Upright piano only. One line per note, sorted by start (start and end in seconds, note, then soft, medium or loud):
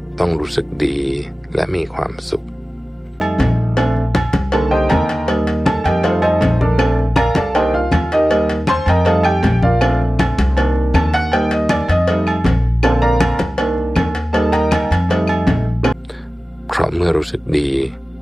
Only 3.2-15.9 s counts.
3.20 3.73 G3 medium
3.20 3.73 A3 medium
3.20 3.73 D#4 medium
3.77 4.02 A3 medium
3.77 4.02 C4 soft
3.77 4.03 D4 medium
4.52 5.25 D3 medium
4.52 5.24 D#3 medium
4.52 5.25 A#3 medium
4.52 4.71 A4 medium
4.52 4.71 A5 medium
4.71 4.90 G4 medium
4.71 4.90 C5 medium
4.71 4.88 D#5 medium
4.71 4.88 G5 medium
4.89 5.25 A#4 medium
4.89 5.25 D#5 medium
4.89 5.25 G5 medium
4.89 5.25 A#5 medium
5.27 5.99 G3 medium
5.27 6.00 A#3 medium
5.27 6.00 D#4 medium
5.66 5.84 A4 medium
5.66 5.84 A5 medium
5.85 6.04 G4 medium
5.85 6.04 A#4 medium
5.85 6.04 D#5 medium
5.85 6.03 G5 medium
6.03 6.75 G3 medium
6.03 6.76 A3 medium
6.03 6.21 D#4 medium
6.03 6.22 F4 medium
6.03 6.21 A4 medium
6.03 6.21 C5 medium
6.03 6.22 F5 medium
6.22 6.58 D#4 medium
6.22 6.57 A4 medium
6.22 6.58 C5 medium
6.22 6.57 D#5 medium
6.61 6.77 D4 medium
6.61 6.96 A4 medium
6.61 6.96 A#4 medium
6.61 6.96 D5 medium
6.78 7.04 A3 medium
6.78 7.04 C4 medium
6.78 7.04 D4 medium
7.16 7.35 A#4 medium
7.16 7.35 D5 medium
7.16 7.35 F5 medium
7.16 7.35 A#5 loud
7.37 7.55 A4 medium
7.37 7.55 D5 medium
7.37 7.55 F5 medium
7.37 7.55 A5 medium
7.55 7.80 D#3 medium
7.55 7.80 A#3 medium
7.55 7.80 D4 medium
7.55 7.74 G4 medium
7.55 7.73 C5 medium
7.55 7.73 D#5 medium
7.55 7.73 G5 medium
7.74 8.09 F4 medium
7.74 8.09 F5 loud
8.13 8.31 D#4 medium
8.13 8.47 G4 medium
8.13 8.48 A#4 medium
8.13 8.47 D#5 loud
8.31 8.56 G3 medium
8.31 8.56 A#3 medium
8.31 8.56 D#4 medium
8.69 8.87 C5 medium
8.69 8.87 C6 loud
8.89 9.06 A#4 medium
8.89 9.05 D#5 medium
8.89 9.06 G5 medium
8.89 9.06 A#5 medium
9.06 9.31 G3 medium
9.06 9.31 A3 medium
9.06 9.31 D#4 medium
9.06 9.25 A4 medium
9.06 9.24 D#5 medium
9.06 9.25 F5 medium
9.06 9.24 A5 medium
9.25 9.60 G4 medium
9.25 9.60 G5 loud
9.63 9.98 F4 medium
9.63 9.98 A#4 medium
9.63 9.98 D5 medium
9.63 9.98 F5 medium
9.81 10.53 A3 medium
9.81 10.53 C4 soft
9.81 10.53 D4 medium
10.57 11.28 D#3 medium
10.57 11.29 A#3 medium
10.57 11.29 D4 medium
10.94 11.13 A5 medium
11.14 11.32 F#5 loud
11.32 11.86 G3 medium
11.32 11.86 A#3 medium
11.32 11.87 D#4 medium
11.32 11.51 G5 medium
11.52 11.70 D#5 medium
11.71 11.89 D5 medium
11.90 12.25 D#5 medium
12.09 12.33 G3 medium
12.09 12.34 A3 medium
12.09 12.34 D#4 medium
12.83 13.37 D3 medium
12.83 13.37 A#3 medium
12.83 13.38 C4 medium
12.83 13.02 A4 medium
12.83 13.01 D5 medium
12.83 13.01 F5 medium
12.83 13.02 A5 medium
13.02 13.37 A#4 medium
13.02 13.37 D5 medium
13.02 13.37 F5 medium
13.02 13.37 A#5 loud
13.58 14.12 D#3 medium
13.58 14.13 A#3 medium
13.58 14.13 D4 medium
14.33 14.87 G3 medium
14.33 14.87 A#3 medium
14.33 14.87 D#4 medium
14.33 14.52 A4 medium
14.33 14.52 A5 medium
14.52 14.88 A#4 medium
14.52 14.88 D#5 medium
14.52 14.88 G5 medium
14.52 14.88 A#5 medium
15.09 15.63 G3 medium
15.09 15.63 A3 medium
15.09 15.63 D#4 medium
15.83 15.93 D3 medium
15.83 15.93 A3 medium
15.83 15.93 C4 medium